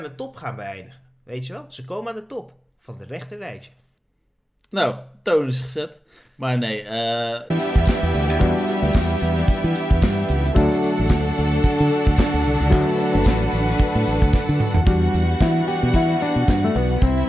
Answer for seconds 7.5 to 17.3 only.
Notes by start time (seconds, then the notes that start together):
Already playing: E3 G3 B3 D4 E4 F#4 G4 E5
7.59 closed hi-hat, tambourine
7.76 E2, kick, closed hi-hat
7.85 kick, snare, tambourine
7.89 clap
8.03 E2, closed hi-hat
8.14 D2, closed hi-hat
8.30 D#2, closed hi-hat
8.39 E2 G3 B3 D4 F#4, kick, closed hi-hat
8.57 closed hi-hat
8.67 closed hi-hat, tambourine
8.82 D2, closed hi-hat
8.93 E2, kick, snare, clap, tambourine
9.10 closed hi-hat
9.20 E2, closed hi-hat, tambourine
9.36 snare, closed hi-hat
9.48 muted fingered electric bass stroke, kick, closed hi-hat, tambourine
9.63 E3, closed hi-hat
9.75 closed hi-hat, tambourine
9.91 E2, kick, closed hi-hat
10.02 G2, kick, snare, clap, tambourine
10.17 closed hi-hat
10.28 C#2, closed hi-hat
10.44 closed hi-hat
10.55 D2 D3 F#3 A3 D4 F#4 A4 F#5, kick, closed hi-hat, tambourine
10.72 closed hi-hat
10.83 closed hi-hat, tambourine
10.97 A1, closed hi-hat
11.09 D2, kick, snare, clap, tambourine
11.25 closed hi-hat
11.36 D2, closed hi-hat, tambourine
11.51 closed hi-hat
11.63 muted fingered electric bass stroke, kick, closed hi-hat, tambourine
11.79 D3, closed hi-hat
11.89 closed hi-hat, tambourine
12.07 D2, kick, closed hi-hat
12.16 kick, snare, clap, tambourine
12.34 D2, closed hi-hat
12.45 C2, closed hi-hat
12.61 C#2, closed hi-hat
12.70 D2 F#3 A3 D4 F#4 B4, kick, closed hi-hat, tambourine
12.88 closed hi-hat
12.98 closed hi-hat, tambourine
13.15 F#1, closed hi-hat
13.24 A1, kick, snare, clap, tambourine
13.42 closed hi-hat
13.51 A1, open hi-hat, tambourine
13.68 snare, closed hi-hat
13.78 kick, closed hi-hat, tambourine
13.94 A2, closed hi-hat
14.06 A1, closed hi-hat, tambourine
14.22 D2, kick, closed hi-hat
14.33 kick, snare, tambourine
14.49 D3
14.60 mid tom, tambourine
14.74 D#2, floor tom
14.84 E2 E3 G3 B3 D4 F#4 F#5, kick, closed hi-hat, tambourine
15.02 closed hi-hat
15.13 E2, closed hi-hat, tambourine
15.29 closed hi-hat
15.41 E3 E4, kick, snare, clap, tambourine
15.56 closed hi-hat
15.68 G4, closed hi-hat, tambourine
15.81 B2, closed hi-hat
15.94 E3 E4, kick, closed hi-hat, tambourine
16.08 closed hi-hat
16.21 D4, closed hi-hat, tambourine
16.36 B2, closed hi-hat
16.47 G2, kick, snare, clap, tambourine
16.63 A3, closed hi-hat
16.74 B1 B3, open hi-hat
16.90 closed hi-hat
17.01 C2 C3 G3 C4 E4 B4 E5, kick, closed hi-hat, tambourine
17.18 closed hi-hat